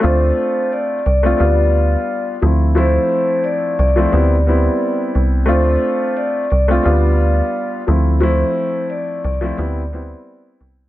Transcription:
X:1
M:4/4
L:1/16
Q:"Swing 16ths" 1/4=88
K:Ddor
V:1 name="Vibraphone"
c4 d2 d6- d z3 | c4 d2 d6- d z3 | c4 d2 d6- d z3 | c4 d2 d6- d z3 |]
V:2 name="Grand piano"
[A,CDF]6 z [A,CDF] [G,B,DF]6 [F,A,CE]2 | [F,A,CE]6 z [F,A,CE] [G,B,CE] z [G,B,CE]6 | [A,CDF]6 z [A,CDF] [G,B,DF]6 [F,A,CE]2 | [F,A,CE]6 z [F,A,CE] [G,B,CE] z [G,B,CE]6 |]
V:3 name="FM bass" clef=bass
D,,2 z4 C,,2 D,,4 z2 D,,2- | D,,2 z4 C,,2 D,,4 z2 C,,2 | D,,2 z4 C,,2 D,,4 z2 D,,2- | D,,2 z4 C,,2 D,,4 z2 C,,2 |]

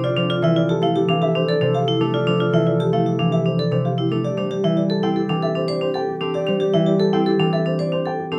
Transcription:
X:1
M:4/4
L:1/16
Q:1/4=114
K:F
V:1 name="Grand piano"
d c d e d A f G f e c d c f G A | d c d e d A f G f e c d c f G A | d c d e d A g G g e c d c g G A | d c d e d A g G g e c d c g G A |]
V:2 name="Alto flute"
A16- | A12- A3 z | G16- | G12- G3 z |]
V:3 name="Vibraphone"
F D F E F G E G D G D A D G E D | F D F E F G E G D G D A D G E D | G D G E G A E A D A D c D A z D | G D G E G A E A D A D c D A z D |]
V:4 name="Harp" clef=bass
[F,C] F,2 E,3 A,2 E,4 C,3 A,- | A, F,2 E,3 A,2 E,4 C,3 A,- | A, G,2 E,3 C2 E,6- E, C- | C G,2 E,3 C2 E,6- E, C |]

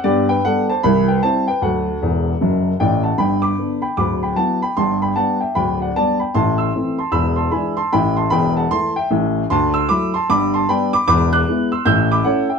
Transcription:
X:1
M:4/4
L:1/8
Q:"Swing" 1/4=152
K:G
V:1 name="Upright piano"
[Gd] [Bg] [Af] [ca] [eb] [Bg] [ca] [Bg] | [Af]6 [dg] [fa] | [gb] [bd']2 [gb] [bd'] [gb] [fa] [gb] | [ac'] [gb] [fa] [eg] [gb] [df] [da] [gb] |
[ac'] [c'e']2 [ac'] [be'] [ac'] [^gb] [ac'] | [gb] [ac'] [gb] [fa] [ac'] [eg] z2 | [ac'] [c'e'] [bd'] [ac'] [bd'] [ac'] [gb] [bd'] | [bd'] [d'f']2 [c'e'] [e'g'] [bd'] [^cf] [eg] |]
V:2 name="Upright piano" clef=bass
[G,,B,]2 [G,B,D]2 [C,,E,]2 [G,CE]2 | [D,,F,]2 [E,,,E,,]2 [F,,,F,,]2 [A,,,A,,]2 | [G,,,G,,]2 [D,B,D]2 [D,,,D,,]2 [F,B,E]2 | [G,,,G,,]2 [G,B,D]2 [D,,,D,,]2 [G,B,D]2 |
[A,,,A,,]2 [E,A,C]2 [E,,,E,,]2 [E,^G,D]2 | [A,,,A,,]2 [E,,,E,,]2 [E,A,E]2 [A,,,A,,]2 | [D,,D,]2 [F,A,E]2 [G,,,G,,]2 [G,B,D]2 | [E,,,E,,]2 [^G,B,E]2 [A,,,A,,]2 [A,^CE]2 |]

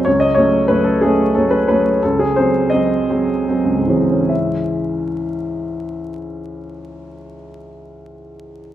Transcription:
X:1
M:3/4
L:1/16
Q:1/4=80
K:C#m
V:1 name="Upright piano"
c d c2 B A G2 A B B2 | A G ^B2 d8 | [C,,G,,E,G,CEe]12- | [C,,G,,E,G,CEe]12 |]
V:2 name="Upright piano" clef=bass
C,,2 [F,A,C]2 [F,A,C]2 [F,A,C]2 [F,A,C]2 [F,A,C]2 | C,,2 [F,G,^B,]2 [F,G,B,]2 [F,G,B,]2 [F,G,B,]2 [F,G,B,]2 | z12 | z12 |]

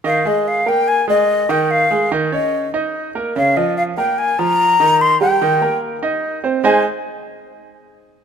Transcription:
X:1
M:4/4
L:1/8
Q:1/4=146
K:Ab
V:1 name="Flute"
f e f g a e2 g | f2 z e2 z3 | f e f g a b3 | c' g3 z4 |
a z6 z |]
V:2 name="Grand piano"
[E,E] [A,A]2 [B,B]2 [A,A]2 [E,E]- | [E,E] [A,A] [E,E] [Dd]2 [Ee]2 [B,B] | [D,D] [F,F]2 [B,B]2 [F,F]2 [E,E]- | [E,E] [G,G] [E,E] [B,B]2 [Ee]2 [Cc] |
[A,EAcea] z6 z |]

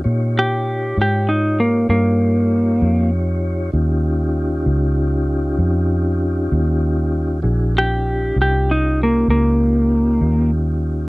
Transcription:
X:1
M:12/8
L:1/8
Q:3/8=65
K:Ebmix
V:1 name="Tonewheel organ"
[EFGd]12 | [DEFG]12 | [=D_F_GA] [_DE=F=G]8- [DEFG]3 |]
V:2 name="Electric slide guitar"
z G2 G E B, B,4 z2 | z12 | z G2 G E B, B,4 z2 |]
V:3 name="Fingered electric bass" clef=bass
B,,3 A,,3 G,,3 F,,3 | E,,3 D,,3 F,,3 E,,3 | B,,,3 C,,3 D,,3 E,,3 |]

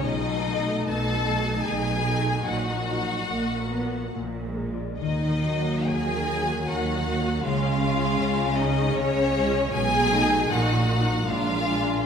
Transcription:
X:1
M:3/4
L:1/8
Q:1/4=75
K:Ebm
V:1 name="Violin section"
^d2 =a2 _a2 | g4 z2 | e2 a2 g2 | f3 e d2 |
a2 g2 f2 |]
V:2 name="Harp"
(3=B,, =A, =A (3=B A =a (3A B A | (3B,, B, G (3e B g (3B,, B, [F=d] | (3E, B, G (3e B g (3B e G | (3D, D F (3A d f (3d A F |
(3=B,, =A, [^D=A] (3_B,, G, [EB] (3B,, _A, [=DB] |]
V:3 name="Violin section"
^D2 =A2 _A2 | G4 z2 | E2 A2 G2 | F3 E D2 |
A2 G2 F2 |]
V:4 name="Viola section"
z [=A,^D]2 [A,D]2 [A,D] | [G,E] [G,E] B, C B, A, | z [G,B,]2 [G,B,]2 [G,B,] | [A,D] [A,D]2 [A,D]2 [A,D] |
z [=A,^D] [B,E] [B,E] [_A,=D] [A,D] |]
V:5 name="Cello section" clef=bass
=B,,2 B,,2 B,,2 | B,,2 B,,2 B,,2 | E,2 E,2 E,2 | D,2 D,2 D,2 |
=B,,2 _B,,2 B,,2 |]
V:6 name="Double bass section" clef=bass
=B,,,2 B,,,2 B,,,2 | B,,,2 B,,,2 B,,,2 | E,,2 E,,2 E,,2 | D,,2 D,,2 D,,2 |
=B,,,2 _B,,,2 B,,,2 |]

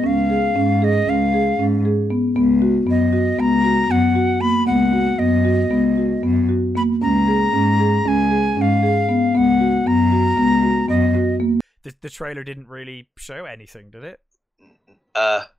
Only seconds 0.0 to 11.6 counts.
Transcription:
X:1
M:9/8
L:1/8
Q:3/8=77
K:Cblyd
V:1 name="Flute"
f3 e f2 z3 | z2 e2 b2 g2 c' | g2 e4 z2 c' | b4 a2 f3 |
g2 b4 e2 z |]
V:2 name="Marimba"
D A D A D A D A C | C G C G C G C G B, | C G C G C G C G B, | D A D A D A D A C |
C G C G C G C G B, |]
V:3 name="Cello" clef=bass
D,,2 A,,2 D,,2 A,, z2 | D,,2 G,,2 D,,2 G,, z2 | D,,2 G,,2 D,,2 G,, z2 | D,,2 A,,2 D,,2 A,, z2 |
D,,2 G,,2 D,,2 G,, z2 |]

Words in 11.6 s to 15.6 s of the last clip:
the the trailer didn't really show anything, did it? Uh,